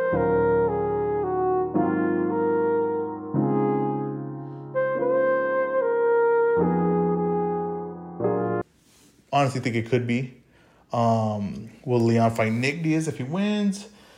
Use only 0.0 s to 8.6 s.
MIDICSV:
0, 0, Header, 1, 3, 480
1, 0, Start_track
1, 0, Tempo, 808625
1, 76, Time_signature, 4, 2, 24, 8
1, 5114, End_track
2, 0, Start_track
2, 0, Title_t, "Flugelhorn"
2, 0, Program_c, 0, 56
2, 0, Note_on_c, 0, 72, 88
2, 98, Note_on_c, 0, 70, 92
2, 107, Note_off_c, 0, 72, 0
2, 406, Note_on_c, 0, 68, 75
2, 415, Note_off_c, 0, 70, 0
2, 735, Note_on_c, 0, 66, 83
2, 744, Note_off_c, 0, 68, 0
2, 964, Note_off_c, 0, 66, 0
2, 1056, Note_on_c, 0, 65, 84
2, 1373, Note_on_c, 0, 70, 81
2, 1382, Note_off_c, 0, 65, 0
2, 1892, Note_off_c, 0, 70, 0
2, 2023, Note_on_c, 0, 68, 85
2, 2461, Note_off_c, 0, 68, 0
2, 2818, Note_on_c, 0, 72, 86
2, 2949, Note_off_c, 0, 72, 0
2, 2975, Note_on_c, 0, 72, 96
2, 3453, Note_on_c, 0, 70, 84
2, 3462, Note_off_c, 0, 72, 0
2, 3937, Note_on_c, 0, 68, 77
2, 3946, Note_off_c, 0, 70, 0
2, 4251, Note_off_c, 0, 68, 0
2, 4256, Note_on_c, 0, 68, 70
2, 4706, Note_off_c, 0, 68, 0
2, 4899, Note_on_c, 0, 65, 80
2, 5114, Note_off_c, 0, 65, 0
2, 5114, End_track
3, 0, Start_track
3, 0, Title_t, "Grand piano"
3, 0, Program_c, 1, 0
3, 0, Control_c, 1, 64, 127
3, 0, Note_on_c, 1, 46, 56
3, 0, Note_on_c, 1, 53, 40
3, 0, Note_on_c, 1, 56, 53
3, 0, Note_on_c, 1, 60, 34
3, 0, Note_on_c, 1, 61, 50
3, 0, Note_on_c, 1, 63, 47
3, 0, Note_on_c, 1, 70, 39
3, 0, Note_on_c, 1, 72, 59
3, 64, Note_off_c, 1, 46, 0
3, 70, Note_off_c, 1, 61, 0
3, 71, Note_off_c, 1, 53, 0
3, 71, Note_on_c, 1, 39, 47
3, 73, Note_on_c, 1, 46, 47
3, 77, Note_off_c, 1, 60, 0
3, 77, Note_on_c, 1, 54, 45
3, 79, Note_on_c, 1, 61, 47
3, 80, Note_off_c, 1, 70, 0
3, 80, Note_on_c, 1, 77, 54
3, 82, Note_off_c, 1, 56, 0
3, 83, Control_c, 1, 64, 0
3, 84, Note_off_c, 1, 63, 0
3, 84, Note_off_c, 1, 72, 0
3, 184, Control_c, 1, 64, 127
3, 1023, Note_off_c, 1, 54, 0
3, 1028, Note_off_c, 1, 39, 0
3, 1029, Note_off_c, 1, 46, 0
3, 1032, Note_off_c, 1, 61, 0
3, 1032, Note_off_c, 1, 77, 0
3, 1032, Note_on_c, 1, 44, 54
3, 1032, Note_on_c, 1, 54, 54
3, 1033, Note_on_c, 1, 51, 50
3, 1035, Note_on_c, 1, 60, 48
3, 1036, Control_c, 1, 64, 0
3, 1036, Note_on_c, 1, 58, 53
3, 1041, Note_on_c, 1, 65, 65
3, 1160, Control_c, 1, 64, 127
3, 1980, Note_off_c, 1, 60, 0
3, 1982, Note_on_c, 1, 49, 53
3, 1985, Note_off_c, 1, 65, 0
3, 1986, Note_off_c, 1, 44, 0
3, 1986, Note_off_c, 1, 51, 0
3, 1986, Note_off_c, 1, 54, 0
3, 1987, Note_on_c, 1, 56, 50
3, 1988, Note_off_c, 1, 58, 0
3, 1989, Note_on_c, 1, 60, 53
3, 1989, Note_on_c, 1, 63, 47
3, 1992, Control_c, 1, 64, 0
3, 1994, Note_on_c, 1, 65, 55
3, 2088, Control_c, 1, 64, 127
3, 2937, Note_on_c, 1, 58, 41
3, 2946, Note_on_c, 1, 61, 40
3, 2949, Note_off_c, 1, 65, 0
3, 2958, Note_on_c, 1, 65, 48
3, 3896, Note_on_c, 1, 41, 50
3, 3900, Note_off_c, 1, 58, 0
3, 3903, Note_on_c, 1, 53, 47
3, 3904, Note_off_c, 1, 49, 0
3, 3904, Note_off_c, 1, 61, 0
3, 3906, Note_off_c, 1, 56, 0
3, 3906, Note_off_c, 1, 63, 0
3, 3907, Note_off_c, 1, 60, 0
3, 3910, Note_on_c, 1, 59, 47
3, 3911, Note_off_c, 1, 65, 0
3, 3912, Control_c, 1, 64, 0
3, 3915, Note_on_c, 1, 63, 43
3, 3923, Note_on_c, 1, 68, 55
3, 4004, Control_c, 1, 64, 127
3, 4866, Note_on_c, 1, 46, 58
3, 4867, Note_off_c, 1, 41, 0
3, 4871, Note_off_c, 1, 53, 0
3, 4874, Note_off_c, 1, 59, 0
3, 4876, Note_on_c, 1, 58, 50
3, 4877, Note_off_c, 1, 63, 0
3, 4878, Control_c, 1, 64, 0
3, 4881, Note_off_c, 1, 68, 0
3, 4881, Note_on_c, 1, 62, 51
3, 4889, Note_on_c, 1, 54, 50
3, 4892, Note_on_c, 1, 68, 61
3, 4991, Control_c, 1, 64, 127
3, 5114, Note_off_c, 1, 46, 0
3, 5114, Note_off_c, 1, 54, 0
3, 5114, Note_off_c, 1, 58, 0
3, 5114, Note_off_c, 1, 62, 0
3, 5114, Note_off_c, 1, 68, 0
3, 5114, End_track
0, 0, End_of_file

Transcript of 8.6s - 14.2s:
honestly think it could be. Um, will Leon fight Nick Diaz if he wins?